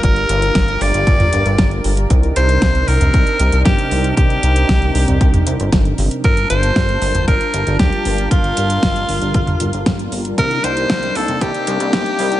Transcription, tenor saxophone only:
\new Staff \with { instrumentName = "Tenor saxophone" } { \time 4/4 \key g \minor \tempo 4 = 116 bes'4. d''2 r8 | r8 c''4 bes'4. g'4 | g'2. r4 | bes'8 c''4. bes'4 g'4 |
f'2.~ f'8 r8 | bes'8 c''4 a'8 g'2 | }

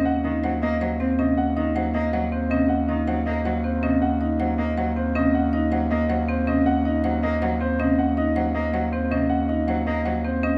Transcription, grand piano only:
\new Staff \with { instrumentName = "Grand piano" } { \time 7/8 \key ees \dorian \tempo 4 = 159 ges''8 ees''8 ges''8 ees''8 ges''8 c''8 ees''8 | ges''8 ees''8 ges''8 ees''8 ges''8 c''8 ees''8 | ges''8 ees''8 ges''8 ees''8 ges''8 c''8 ees''8 | ges''8 ees''8 ges''8 ees''8 ges''8 c''8 ees''8 |
ges''8 ees''8 ges''8 ees''8 ges''8 c''8 ees''8 | ges''8 ees''8 ges''8 ees''8 ges''8 c''8 ees''8 | ges''8 ees''8 ges''8 ees''8 ges''8 c''8 ees''8 | ges''8 ees''8 ges''8 ees''8 ges''8 c''8 ees''8 | }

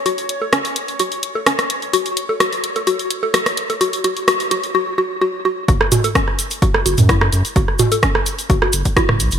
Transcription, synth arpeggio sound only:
\new Staff \with { instrumentName = "Synth arpeggio sound" } { \time 4/4 \key fis \minor \tempo 4 = 128 fis'16 r8 a'16 cis'16 r8. fis'16 r8 a'16 cis'16 r8. | fis'16 r8 a'16 fis'16 r8 a'16 fis'16 r8 a'16 fis'16 r8 a'16 | fis'16 r16 fis'16 r16 fis'16 r16 fis'16 r16 fis'16 r16 fis'16 r16 fis'16 r16 fis'16 r16 | fis'16 r8 a'16 cis'16 r8. fis'16 r8. e'16 r8. |
fis'16 r8 a'16 cis'16 r8. fis'16 r8. e'16 r8. | }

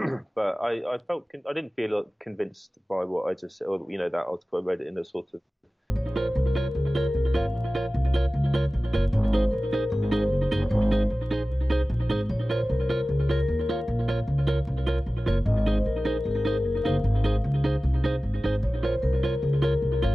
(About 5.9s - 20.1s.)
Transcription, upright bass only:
\new Staff \with { instrumentName = "Upright bass" } { \clef bass \time 4/4 \key bes \minor \tempo 4 = 152 bes,,4 c,4 des,4 c,8 aes,,8 | bes,,4 c,4 des,4 bes,,8 ges,,8 | aes,,4 bes,,4 aes,,4 ges,,8 ges,,8 | aes,,4 r4 c,4 bes,,8 aes,,8 |
bes,,4 c,4 des,4 ees,4 | bes,,4 des,4 c,4 bes,,8 ges,,8 | aes,,4 r4 aes,,4 ges,,8 ges,,8 | aes,,4 des,4 c,4 aes,,8 aes,,8 |
bes,,4 c,4 des,4 c,8 aes,,8 | }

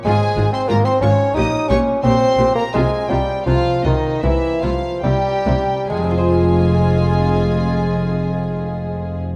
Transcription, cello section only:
\new Staff \with { instrumentName = "Cello section" } { \clef bass \time 4/4 \key f \minor \tempo 4 = 77 aes,8 aes,8 aes,8 aes,8 bes,8 bes,8 bes,8 bes,8 | c8 c8 c8 c8 c8 c8 c8 c8 | f,1 | }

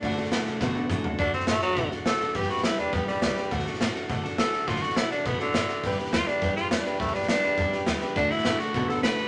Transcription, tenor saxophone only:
\new Staff \with { instrumentName = "Tenor saxophone" } { \time 4/4 \key d \mixolydian \tempo 4 = 207 d'4 r2. | d'8 c'8 a8 fis4 r8 a'4 | g'8 fis'8 e'8 d'8 b8 g4. | r2. a'4 |
f'8 fis'8 e'8 d'8 b8 d4.~ | d8 r8 f'8 d'4 f'8 d'4 | a8 d'8 d'2 r4 | d'8 e'4 fis'4 a'8 b'4 | }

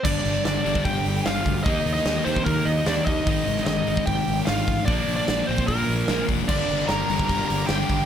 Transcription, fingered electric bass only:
\new Staff \with { instrumentName = "Fingered electric bass" } { \clef bass \time 4/4 \key g \phrygian \tempo 4 = 149 g,,8 g,,8 g,,8 g,,8 g,,8 g,,8 g,,8 d,8 | ees,8 ees,8 ees,8 ees,8 ees,8 ees,8 ees,8 ees,8 | aes,,8 aes,,8 aes,,8 aes,,8 aes,,8 aes,,8 aes,,8 a,,8 | bes,,8 bes,,8 bes,,8 bes,,8 bes,,8 bes,,8 bes,,8 f,,8 |
g,,8 g,,8 g,,8 g,,8 g,,8 g,,8 g,,8 g,,8 | }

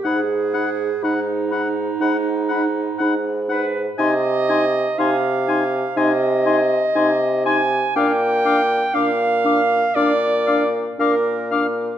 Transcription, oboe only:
\new Staff \with { instrumentName = "Oboe" } { \time 4/4 \key gis \minor \tempo 4 = 60 fis''8 fis''8 fis''8 fis''8 fis''8 fis''8 fis''8 fis''8 | \key bes \mixolydian aes''8 aes''8 aes''8 aes''8 aes''8 aes''8 aes''8 aes''8 | f''8 f''8 f''8 f''8 f''8 f''8 f''8 f''8 | }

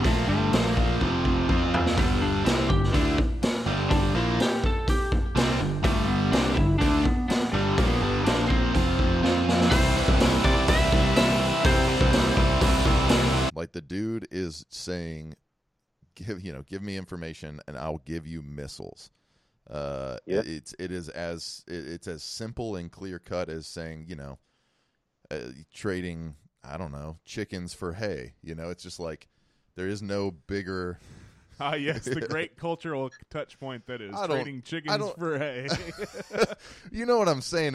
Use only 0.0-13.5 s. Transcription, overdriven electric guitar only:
\new Staff \with { instrumentName = "Overdriven electric guitar" } { \clef bass \time 4/4 \key f \lydian \tempo 4 = 124 <bes, f bes>8 <g, d g>8 <bes, f bes>4 <f, c f>4 <f c' f'>4 | <g, d g>4 <c g c'>8 <g, d>8 <d a d'>8 r4 <g, d g>8~ | <g, d g>8 <bes, f bes>8 r2 <c g c'>8 <g, d>8 | <g, d g>4 <c g c'>8 <g, d>8 <d a d'>8 r4 <g, d g>8 |
<bes, f bes>8 <g, d g>8 <bes, f bes>4 <f, c f>4 <f c' f'>4 | \key c \lydian <c e g c' e'>8 <c e g c' e'>8 <c e g c' e'>8 <c e g c' e'>8 <c e g c' e'>8 <c e g c' e'>8 <c e g c' e'>8 <c e g c' e'>8 | <c e g c' e'>8 <c e g c' e'>8 <c e g c' e'>8 <c e g c' e'>8 <c e g c' e'>8 <c e g c' e'>8 <c e g c' e'>8 <c e g c' e'>8 | }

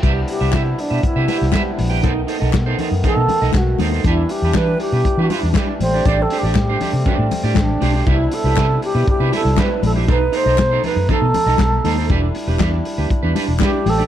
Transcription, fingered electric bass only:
\new Staff \with { instrumentName = "Fingered electric bass" } { \clef bass \time 4/4 \key c \major \tempo 4 = 119 c,8 r16 c,16 c8 r16 b,16 r16 c16 r16 c,16 r8 bes,,8 | b,,8 r16 b,,16 b,8 r16 fis,16 r16 b,16 r16 b,,16 b,,8 dis,8 | e,8 r16 e,16 e8 r16 b,16 r16 e16 r16 e,16 r8 a,,8 | a,,8 r16 a,,16 a,8 r16 c16 r16 a,16 r16 a,16 a,,8 b,,8 |
c,8 r16 c,16 c8 r16 b,16 r16 c16 r16 c,16 r8 bes,,8 | b,,8 r16 b,,16 b,8 r16 fis,16 r16 b,16 r16 b,,16 b,,8 dis,8 | e,,8 r16 e,,16 e,8 r16 d,16 r16 e,16 r16 e,,16 r8 a,,8 | }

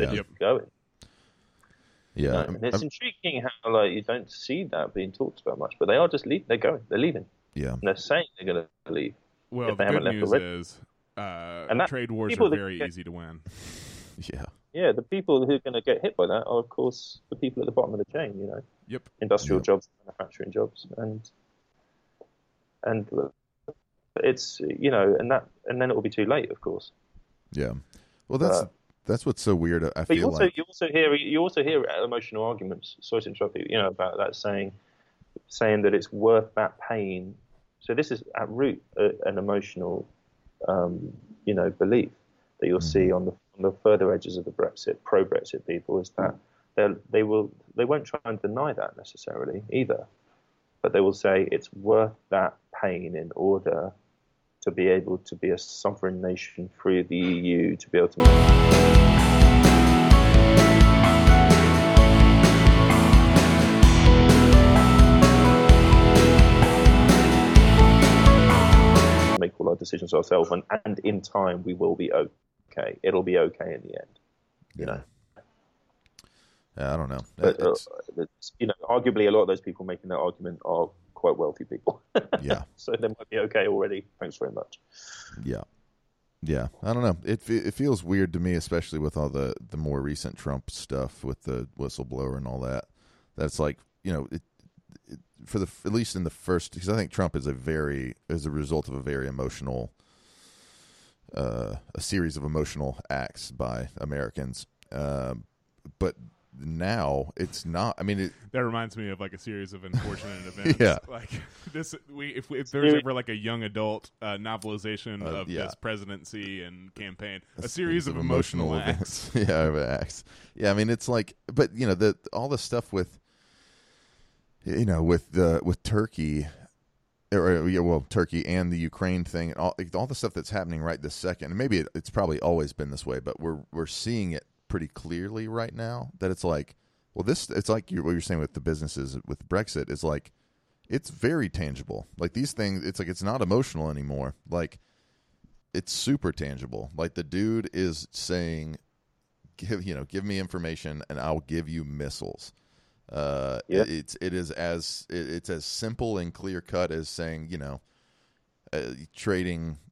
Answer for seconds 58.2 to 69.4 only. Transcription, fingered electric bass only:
\new Staff \with { instrumentName = "Fingered electric bass" } { \clef bass \time 4/4 \key e \major \tempo 4 = 129 e,,2 b,,2 | a,,2 e,2 | a,,2 e,2 | e,,2 b,,2 |
e,,2 b,,2 | a,,2 e,2 | }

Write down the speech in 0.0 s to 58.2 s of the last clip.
just Yep. going. Yeah, No, I'm- and it's I'm- intriguing how, like, you don't see that being talked about much, but they are just leaving. They're going. They're leaving. yeah, And they're saying they're going to leave. well if the they good haven't left news already. is uh, And that- trade wars people are very get- easy to win yeah, Yeah, the people who are going to get hit by that are, of course, the people at the bottom of the chain, you know. yep industrial Yeah. jobs, manufacturing jobs, and and it's you know, and that and then it will be too late, of course. yeah. Well, that's Uh, that's what's so weird. I But feel you also like you also hear you also hear emotional arguments. Sorry to interrupt you. You know about that saying saying that it's worth that pain. So this is at root a, an emotional, um, you know, belief that you'll see on the on the further edges of the Brexit pro Brexit people is that they they will they won't try and deny that necessarily either, but they will say it's worth that pain in order to be able to be a sovereign nation through the EU, to be able to